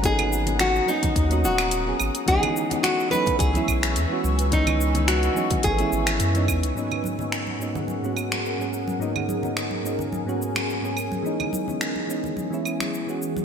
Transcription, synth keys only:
X:1
M:4/4
L:1/16
Q:"Swing 16ths" 1/4=107
K:G#m
V:1 name="Synth keys"
[F,A,B,CD]3 [F,A,B,CD]3 [F,A,B,CD]3 [F,A,B,CF]4 [F,A,B,CG]3 | [E,G,B,CD]3 [E,G,B,CD]3 [E,G,B,CD]3 [E,G,B,CE]4 [E,G,B,CF]3 | [E,G,B,CD]3 [E,G,B,CD]3 [E,G,B,CD]3 [E,G,B,CE]4 [E,G,B,CD]3 | [G,,F,A,B,CD]3 [G,,F,A,B,CD]3 [G,,F,A,B,CD]3 [G,,F,A,B,CF]4 [G,,F,A,B,CG]3 |
[G,,F,A,B,CD]3 [G,,F,A,B,CD]3 [G,,F,A,B,CD]3 [G,,F,A,B,CF]4 [G,,F,A,B,CG]3 | [E,G,B,CD]3 [E,G,B,CD]3 [E,G,B,CD]3 [E,G,B,CE]4 [E,G,B,CF]3 |]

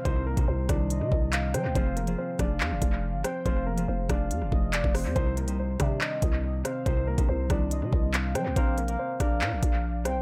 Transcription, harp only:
X:1
M:4/4
L:1/16
Q:1/4=141
K:Cm
V:1 name="Harp"
[C,G,Ec]2 z [C,G,Ec]2 z [C,E,G,c]4- [C,E,G,c] z4 z | [F,FAc]2 z [F,FAc]2 z [F,FAc]4- [F,FAc] z4 z | [F,FAc]2 z [F,FAc]2 z [F,FAc]4- [F,FAc] z4 z | [C,G,Ec]2 z [C,G,Ec]2 z [C,E,G,c]4- [C,E,G,c] z4 z |
[C,G,Ec]2 z [C,G,Ec]2 z [C,E,G,c]4- [C,E,G,c] z4 z | [B,Bdf]2 z [B,Bdf]2 z [B,Bdf]4- [B,Bdf] z4 z |]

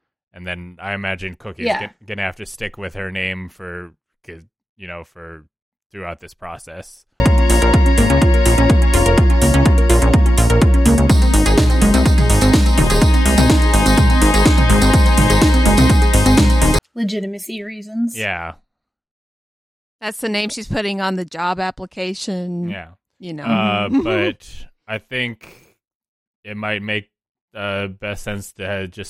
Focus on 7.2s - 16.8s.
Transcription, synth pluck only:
X:1
M:4/4
L:1/16
Q:1/4=125
K:Abmix
V:1 name="Synth pluck"
B, D F B F D B, D F B F D B, D F B | F D B, D F B F D B, D F B F D B, D | A, C E A E C A, C E A E C A, C E A | E C A, C E A E C A, C E A E C A, C |
A, C E A E C A, C E A E C A, C E A |]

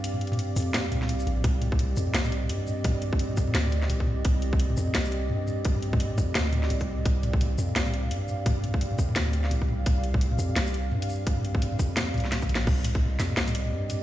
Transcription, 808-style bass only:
X:1
M:4/4
L:1/8
Q:"Swing 16ths" 1/4=171
K:Cm
V:1 name="808-style bass" clef=bass
G,,3 F,,2 C,,2 B,,, | C,,3 F,, C,,2 G,,2- | G,,3 F,, D,,2 C,,2 | C,,3 F,, C,,2 G,,2- |
G,,3 F,, D,,2 C,,2 | C,,3 F,, C,,2 G,,2- | G,,3 F,, D,,2 C,,2 | C,,3 F,, C,,2 G,,2- |
G,,3 F,,2 C,,2 B,,, | C,,3 F,, C,,2 G,,2 |]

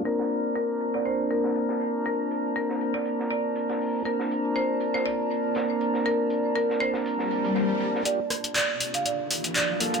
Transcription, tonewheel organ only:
X:1
M:4/4
L:1/16
Q:"Swing 16ths" 1/4=120
K:Bb
V:1 name="Tonewheel organ"
[B,CDB]16- | [B,CDB]16 | [B,CDB]16- | [B,CDB]16 |
[B,DFG] z12 z [B,DFA]2 |]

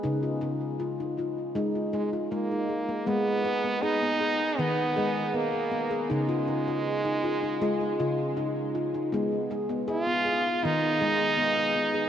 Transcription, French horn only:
X:1
M:4/4
L:1/8
Q:1/4=79
K:none
V:1 name="French horn"
z4 z _A, _B,2 | _C2 _E2 C2 _B,2 | _A,6- A, z | z2 F2 _E4 |]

